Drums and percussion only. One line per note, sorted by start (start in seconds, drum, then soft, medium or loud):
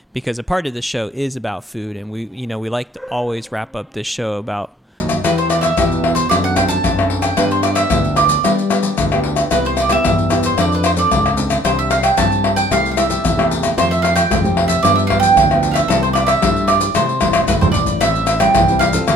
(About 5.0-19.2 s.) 5.09 pandeiro medium
5.09 tamborim medium
5.09 maracas medium
5.25 pandeiro medium
5.25 tamborim medium
5.25 maracas medium
5.25 surdo medium
5.38 pandeiro soft
5.38 maracas soft
5.50 pandeiro medium
5.50 tamborim medium
5.50 maracas medium
5.63 pandeiro medium
5.63 tamborim medium
5.63 maracas medium
5.77 pandeiro medium
5.77 tamborim medium
5.77 maracas medium
5.77 surdo loud
5.92 pandeiro soft
5.92 maracas soft
6.04 pandeiro medium
6.04 tamborim medium
6.16 pandeiro medium
6.16 maracas medium
6.31 pandeiro medium
6.31 tamborim medium
6.31 maracas medium
6.31 surdo medium
6.45 pandeiro soft
6.45 maracas soft
6.56 pandeiro medium
6.56 tamborim medium
6.56 maracas medium
6.56 surdo medium
6.69 pandeiro medium
6.69 maracas medium
6.84 pandeiro medium
6.84 tamborim medium
6.84 maracas medium
6.84 surdo medium
6.99 pandeiro soft
6.99 tamborim medium
6.99 maracas soft
7.10 pandeiro medium
7.22 pandeiro medium
7.22 tamborim medium
7.22 maracas medium
7.37 pandeiro medium
7.37 tamborim medium
7.37 maracas medium
7.37 surdo medium
7.51 pandeiro soft
7.51 maracas soft
7.63 pandeiro medium
7.63 tamborim medium
7.63 maracas medium
7.76 pandeiro medium
7.76 tamborim medium
7.76 maracas medium
7.90 pandeiro medium
7.90 tamborim medium
7.90 maracas medium
7.90 surdo loud
8.04 pandeiro soft
8.04 maracas soft
8.16 pandeiro medium
8.16 tamborim medium
8.16 maracas medium
8.29 pandeiro medium
8.29 maracas medium
8.44 pandeiro medium
8.44 tamborim medium
8.44 maracas medium
8.44 surdo medium
8.58 pandeiro soft
8.58 maracas soft
8.70 pandeiro medium
8.70 tamborim medium
8.70 maracas medium
8.83 pandeiro medium
8.83 maracas medium
8.98 pandeiro medium
8.98 tamborim medium
8.98 maracas medium
8.98 surdo medium
9.12 pandeiro soft
9.12 tamborim medium
9.12 maracas soft
9.24 pandeiro medium
9.36 pandeiro medium
9.36 tamborim medium
9.36 maracas medium
9.51 pandeiro medium
9.51 tamborim medium
9.51 maracas medium
9.51 surdo medium
9.65 pandeiro soft
9.65 maracas soft
9.77 pandeiro medium
9.77 tamborim medium
9.77 maracas medium
9.89 pandeiro medium
9.89 tamborim medium
9.89 maracas medium
10.05 pandeiro medium
10.05 tamborim medium
10.05 maracas medium
10.05 surdo medium
10.18 pandeiro soft
10.18 maracas soft
10.30 pandeiro medium
10.30 tamborim medium
10.30 maracas medium
10.43 pandeiro medium
10.43 maracas medium
10.58 pandeiro medium
10.58 tamborim medium
10.58 maracas medium
10.58 surdo medium
10.72 pandeiro soft
10.72 maracas soft
10.84 pandeiro medium
10.84 tamborim medium
10.84 maracas medium
10.97 pandeiro medium
10.97 maracas medium
11.11 pandeiro medium
11.11 tamborim medium
11.11 maracas medium
11.11 surdo medium
11.26 pandeiro soft
11.26 tamborim medium
11.26 maracas soft
11.37 pandeiro medium
11.37 maracas medium
11.50 pandeiro medium
11.50 tamborim medium
11.50 maracas medium
11.65 pandeiro medium
11.65 tamborim medium
11.65 maracas medium
11.65 surdo medium
11.79 pandeiro soft
11.79 maracas soft
11.91 pandeiro medium
11.91 tamborim medium
11.91 maracas medium
12.03 pandeiro medium
12.03 tamborim medium
12.03 maracas medium
12.18 pandeiro medium
12.18 tamborim medium
12.18 maracas medium
12.18 surdo loud
12.32 pandeiro soft
12.32 maracas soft
12.44 pandeiro medium
12.44 tamborim medium
12.57 pandeiro medium
12.57 maracas medium
12.72 pandeiro medium
12.72 tamborim medium
12.72 maracas medium
12.72 surdo medium
12.86 pandeiro soft
12.86 maracas soft
12.97 pandeiro medium
12.97 tamborim medium
12.97 maracas medium
13.10 pandeiro medium
13.10 maracas medium
13.25 pandeiro medium
13.25 tamborim medium
13.25 maracas medium
13.25 surdo medium
13.39 pandeiro soft
13.39 tamborim medium
13.39 maracas soft
13.51 pandeiro medium
13.51 maracas medium
13.63 pandeiro medium
13.63 tamborim medium
13.63 maracas medium
13.78 pandeiro medium
13.78 tamborim medium
13.78 maracas medium
13.78 surdo medium
13.92 pandeiro soft
13.92 maracas soft
14.05 pandeiro medium
14.05 tamborim medium
14.05 maracas medium
14.16 pandeiro medium
14.16 tamborim medium
14.16 maracas medium
14.31 pandeiro medium
14.31 tamborim medium
14.31 maracas medium
14.31 surdo loud
14.45 pandeiro soft
14.45 maracas soft
14.57 pandeiro medium
14.57 tamborim medium
14.69 pandeiro medium
14.69 maracas medium
14.85 pandeiro medium
14.85 tamborim medium
14.85 maracas medium
14.85 surdo medium
14.98 pandeiro soft
14.98 maracas soft
15.10 pandeiro medium
15.10 tamborim medium
15.10 surdo medium
15.23 pandeiro medium
15.23 maracas medium
15.37 pandeiro medium
15.37 tamborim medium
15.37 maracas medium
15.37 surdo loud
15.51 pandeiro soft
15.51 tamborim medium
15.51 maracas soft
15.63 pandeiro medium
15.63 maracas medium
15.75 pandeiro medium
15.75 tamborim medium
15.75 maracas medium
15.90 pandeiro medium
15.90 tamborim medium
15.90 maracas medium
15.90 surdo medium
16.04 pandeiro soft
16.04 maracas soft
16.15 pandeiro medium
16.15 tamborim medium
16.15 maracas medium
16.28 pandeiro medium
16.28 tamborim medium
16.28 maracas medium
16.42 pandeiro medium
16.42 tamborim medium
16.42 maracas medium
16.42 surdo loud
16.56 pandeiro soft
16.56 maracas soft
16.68 pandeiro medium
16.68 tamborim medium
16.68 maracas medium
16.81 pandeiro medium
16.81 maracas medium
16.95 pandeiro medium
16.95 tamborim medium
16.95 maracas medium
16.95 surdo medium
17.09 pandeiro soft
17.09 maracas soft
17.21 pandeiro medium
17.21 tamborim medium
17.21 maracas medium
17.21 surdo medium
17.33 pandeiro medium
17.33 tamborim loud
17.33 maracas medium
17.48 pandeiro medium
17.48 tamborim medium
17.48 maracas medium
17.48 surdo medium
17.62 surdo loud
17.62 pandeiro soft
17.62 maracas soft
17.74 pandeiro medium
17.74 maracas medium
17.74 surdo medium
17.86 pandeiro medium
17.86 maracas medium
17.86 surdo medium
18.01 pandeiro medium
18.01 tamborim medium
18.01 maracas medium
18.01 surdo medium
18.15 pandeiro soft
18.15 maracas soft
18.27 pandeiro medium
18.27 tamborim medium
18.27 maracas medium
18.40 pandeiro medium
18.40 tamborim medium
18.40 maracas medium
18.55 pandeiro medium
18.55 tamborim medium
18.55 maracas medium
18.55 surdo loud
18.68 pandeiro soft
18.68 maracas soft
18.81 pandeiro medium
18.81 tamborim medium
18.81 maracas medium
18.93 pandeiro medium
18.93 maracas medium
19.08 pandeiro medium
19.08 tamborim medium
19.08 maracas medium
19.08 surdo medium